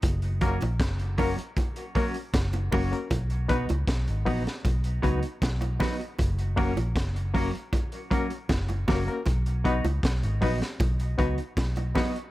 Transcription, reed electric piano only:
X:1
M:4/4
L:1/16
Q:1/4=78
K:B
V:1 name="Reed electric piano"
z2 [A,CFA] z3 [A,CFA] z2 [FA] [A,CFA] z3 [A,CFA] [A,CFA] | z2 [B,DFB] z3 [B,DFB] z3 [B,DFB] z3 [B,DFB] z | z2 [A,CFA] z3 [A,CFA] z2 [FA] [A,CFA] z3 [A,CFA] [A,CFA] | z2 [B,DFB] z3 [B,DFB] z3 [B,DFB] z3 [B,DFB] z |]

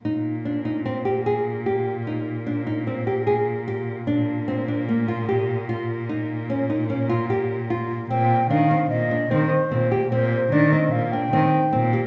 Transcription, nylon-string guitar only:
X:1
M:5/4
L:1/8
Q:1/4=149
K:Bbmix
V:1 name="Nylon-string guitar"
E2 D E C G A2 G2 | E2 D E C G A2 G2 | D2 C D B, F G2 F2 | E2 _D E D F G2 F2 |
C2 D C2 D C2 C G | C2 D C2 D C2 C G |]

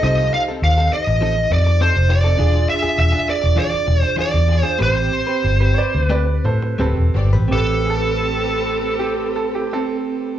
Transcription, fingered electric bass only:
X:1
M:4/4
L:1/16
Q:1/4=96
K:Am
V:1 name="Fingered electric bass" clef=bass
C,,2 z2 _E,,2 z A,,,3 F,,3 F,,,3 | E,,,2 z2 E,,, z2 E,,, z2 E,,, z2 E,,2 z | A,,,2 z2 G,,,2 z D,,3 A,,2 D,,, E,,, G,,, A,,, | A,,,16 |]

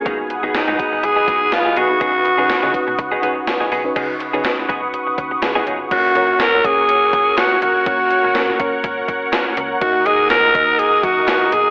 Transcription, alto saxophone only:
X:1
M:4/4
L:1/8
Q:"Swing 16ths" 1/4=123
K:F#
V:1 name="Alto saxophone"
z2 D2 G2 E F- | F6 z2 | z8 | F2 A G3 F F- |
F4 z4 | F G A2 G F2 G |]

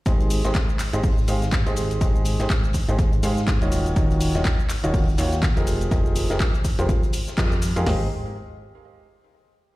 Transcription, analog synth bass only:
X:1
M:4/4
L:1/16
Q:"Swing 16ths" 1/4=123
K:Ab
V:1 name="Analog synth bass" clef=bass
A,,,3 A,,, z3 A,,,3 A,,,3 A,,,3 | A,,,3 A,,, z3 A,,,3 A,,3 E,,,3 | E,,,3 E,,, z3 E,,,3 E,,3 F,,,3 | F,,,3 F,,, z3 F,,, z4 F,,3 F,, |
A,,,2 z12 z2 |]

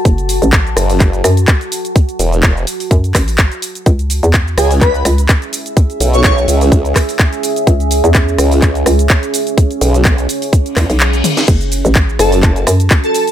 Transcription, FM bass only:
X:1
M:4/4
L:1/16
Q:"Swing 16ths" 1/4=126
K:F#m
V:1 name="FM bass" clef=bass
F,,,3 A,,,3 z4 F,,2 z4 | z8 F,,2 A,,,3 z3 | C,,3 E,,3 z4 C,,2 z4 | z16 |
C,,3 E,,3 z4 C,,2 z4 | z8 z3 B,,,3 z2 | F,,,3 A,,,3 z4 F,,2 z4 |]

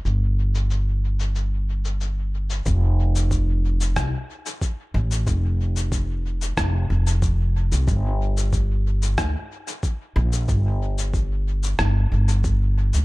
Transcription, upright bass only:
X:1
M:4/4
L:1/16
Q:1/4=92
K:Gm
V:1 name="Upright bass" clef=bass
G,,,16 | F,,,8 C,, z4 z A,,,2 | F,,,8 F,,,2 F,,,4- F,,, C,, | G,,,8 D,, z4 z B,,,2 |
G,,,8 G,,,2 G,,,4- G,,, D,, |]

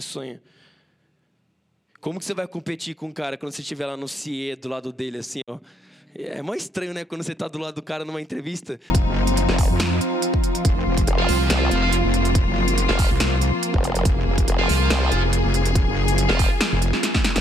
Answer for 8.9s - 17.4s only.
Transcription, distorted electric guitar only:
X:1
M:4/4
L:1/16
Q:"Swing 16ths" 1/4=141
K:Fphr
V:1 name="Distorted electric guitar"
z16 | z4 z [Fcf]6 [Fcf] z4 | z4 z [Fcf]2 z8 z | z4 z [Fcf]6 z4 z |
z4 z [Fcf]2 z8 z |]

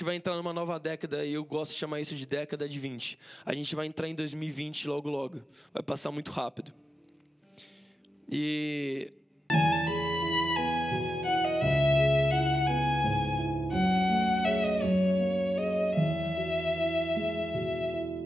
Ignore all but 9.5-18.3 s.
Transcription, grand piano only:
X:1
M:6/8
L:1/8
Q:3/8=56
K:E
V:1 name="Grand piano"
E,, G E B, B,, E | C,, G E B, G,, E | F,, A, [Gc] F,, ^A, [Gc] | E,, F E G, B,, E |]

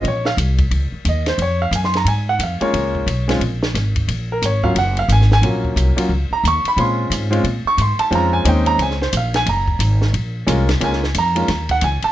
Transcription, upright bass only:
X:1
M:4/4
L:1/8
Q:"Swing" 1/4=178
K:Bbm
V:1 name="Upright bass" clef=bass
B,,,2 C,,2 D,, z E,,2 | F,,2 G,,2 A,,2 F,, z | D,,2 _C,,2 B,,,2 A,,,2 | B,,,2 A,,,2 G,,,2 A,,,2 |
B,,,2 C,, z D,, z E,, z | B,,2 A,,2 B,, z A,, z | F,,2 E,,2 D,,2 B,,,2 | G,,,2 A,,,2 B,,,2 C,,2 |
D,,2 F,,2 E,,2 D,, z |]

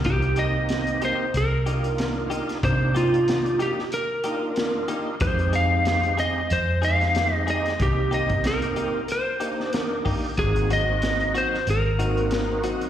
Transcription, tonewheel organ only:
X:1
M:4/4
L:1/8
Q:"Swing 16ths" 1/4=93
K:Cm
V:1 name="Tonewheel organ"
[B,CEG]4 z [B,DEF]3 | [B,DEG]4 z [B,DEF]3 | [A,CEG]4 z [A,CEG]3 | [B,CEG]4 z [B,DEG]3 |
[B,CE_G]4 z [B,CEG]3 |]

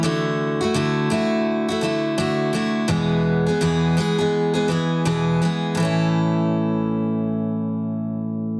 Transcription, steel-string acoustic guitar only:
X:1
M:4/4
L:1/16
Q:"Swing 16ths" 1/4=84
K:A
V:1 name="Steel-string acoustic guitar"
[D,A,EF]3 [A,EF] [D,A,EF]2 [D,A,EF]3 [A,EF] [D,A,EF]2 [D,A,EF]2 [D,A,EF]2 | [E,,B,,E,G,B,G]3 [E,G,B,G] [E,,B,,E,G,B,G]2 [E,G,B,G] [E,G,B,G]2 [E,G,B,G] [E,G,B,G]2 [E,,B,,E,G,B,G]2 [E,G,B,G]2 | [A,,E,A,CE]16 |]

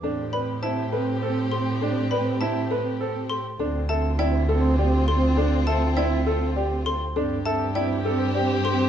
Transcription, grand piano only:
X:1
M:3/4
L:1/16
Q:1/4=101
K:Am
V:1 name="Grand piano"
D z B z E z B z A z3 | D z B z E z B z A z3 | D z A z E z A z G z3 | D z A z E z A z G z3 |
D z A z E z A z G z3 |]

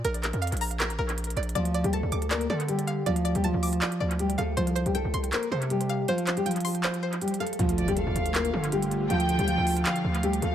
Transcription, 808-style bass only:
X:1
M:4/4
L:1/16
Q:1/4=159
K:Dm
V:1 name="808-style bass" clef=bass
B,,,3 F,,2 B,,,4 A,,, B,,,4 B,,,2 | D,,3 D,,2 D,, D,,4 D,6 | D,,3 D,,2 D,,3 z2 D,,4 D,,2 | C,,3 C,,2 C,, C,,2 z2 C,6 |
z16 | D,,3 D,,2 D,, D,,4 D,6 | D,,3 D,,2 D,,3 z2 D,,4 D,,2 |]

